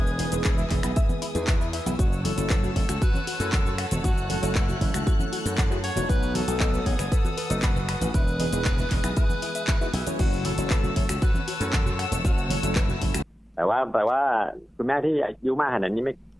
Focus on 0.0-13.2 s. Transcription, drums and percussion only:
0.07 shaker
0.19 open hi-hat, high conga
0.32 closed hi-hat, shaker
0.44 kick, clap, closed hi-hat, shaker
0.58 low conga, shaker
0.70 kick, clap, open hi-hat, high conga
0.83 finger snap, closed hi-hat, shaker
0.96 kick, closed hi-hat, shaker
1.09 high conga, shaker
1.22 open hi-hat
1.35 closed hi-hat, shaker
1.47 kick, clap, closed hi-hat, high conga, shaker
1.61 shaker
1.73 open hi-hat
1.86 closed hi-hat, high conga, shaker
1.99 kick, closed hi-hat, shaker
2.13 shaker
2.25 open hi-hat, high conga
2.38 closed hi-hat, shaker
2.50 kick, clap, closed hi-hat, shaker
2.63 low conga, shaker
2.76 kick, open hi-hat, high conga
2.89 finger snap, closed hi-hat, shaker
3.02 kick, closed hi-hat, shaker
3.14 high conga, shaker
3.27 open hi-hat
3.40 closed hi-hat, shaker
3.52 kick, clap, closed hi-hat, high conga, shaker
3.66 low conga, shaker
3.78 finger snap, open hi-hat
3.91 closed hi-hat, high conga, shaker
4.04 kick, closed hi-hat, shaker
4.18 shaker
4.30 open hi-hat, high conga
4.43 closed hi-hat, shaker
4.55 kick, clap, closed hi-hat, shaker
4.68 low conga, shaker
4.81 kick, open hi-hat, high conga
4.94 finger snap, closed hi-hat, shaker
5.07 kick, closed hi-hat, shaker
5.20 high conga, shaker
5.33 open hi-hat
5.46 closed hi-hat, shaker
5.58 kick, clap, closed hi-hat, high conga, shaker
5.72 shaker
5.84 open hi-hat
5.96 closed hi-hat, high conga, shaker
6.09 kick, closed hi-hat, shaker
6.23 shaker
6.35 open hi-hat, high conga
6.48 closed hi-hat, shaker
6.60 kick, clap, closed hi-hat, shaker
6.73 low conga, shaker
6.86 kick, open hi-hat, high conga
6.99 finger snap, closed hi-hat, shaker
7.12 kick, closed hi-hat, shaker
7.25 high conga, shaker
7.38 open hi-hat
7.50 closed hi-hat, shaker
7.62 kick, clap, closed hi-hat, high conga, shaker
7.75 low conga, shaker
7.89 finger snap, open hi-hat
8.01 closed hi-hat, high conga, shaker
8.14 kick, closed hi-hat, shaker
8.27 shaker
8.40 open hi-hat, high conga
8.53 closed hi-hat, shaker
8.65 kick, clap, closed hi-hat, shaker
8.78 low conga, shaker
8.90 kick, clap, open hi-hat, high conga
9.04 finger snap, closed hi-hat, shaker
9.17 kick, closed hi-hat, shaker
9.30 high conga, shaker
9.42 open hi-hat
9.55 closed hi-hat, shaker
9.67 kick, clap, closed hi-hat, high conga, shaker
9.81 shaker
9.94 open hi-hat
10.07 closed hi-hat, high conga, shaker
10.19 kick, closed hi-hat, crash, shaker
10.33 shaker
10.45 open hi-hat, high conga
10.58 closed hi-hat, shaker
10.70 kick, clap, closed hi-hat, shaker
10.84 low conga, shaker
10.96 kick, open hi-hat, high conga
11.09 finger snap, closed hi-hat, shaker
11.22 kick, closed hi-hat, shaker
11.34 high conga, shaker
11.48 open hi-hat
11.61 closed hi-hat, shaker
11.73 kick, clap, closed hi-hat, high conga, shaker
11.86 low conga, shaker
11.99 finger snap, open hi-hat
12.12 closed hi-hat, high conga, shaker
12.25 kick, closed hi-hat, shaker
12.38 shaker
12.50 open hi-hat, high conga
12.63 closed hi-hat, shaker
12.75 kick, clap, closed hi-hat, shaker
12.88 low conga, shaker
13.02 kick, open hi-hat, high conga
13.14 finger snap, closed hi-hat, shaker

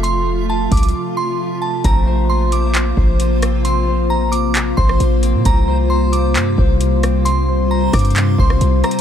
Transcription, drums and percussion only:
0.04 closed hi-hat
0.71 kick, closed hi-hat, open hi-hat
0.77 closed hi-hat
0.83 closed hi-hat
0.89 closed hi-hat
1.84 kick, closed hi-hat
2.52 closed hi-hat
2.75 clap, closed hi-hat
2.97 kick
3.20 closed hi-hat
3.42 cross-stick, closed hi-hat
3.65 closed hi-hat
4.33 closed hi-hat
4.55 clap, closed hi-hat
4.78 kick
4.89 cross-stick
5.00 closed hi-hat
5.23 closed hi-hat
5.45 kick, closed hi-hat
6.13 closed hi-hat
6.36 clap, closed hi-hat
6.58 kick
6.81 closed hi-hat
7.03 cross-stick, closed hi-hat
7.26 closed hi-hat
7.93 kick, cross-stick, closed hi-hat, open hi-hat
7.99 closed hi-hat
8.05 closed hi-hat
8.10 closed hi-hat
8.16 clap, closed hi-hat
8.38 kick
8.50 cross-stick
8.61 closed hi-hat
8.84 cross-stick, closed hi-hat
8.91 closed hi-hat

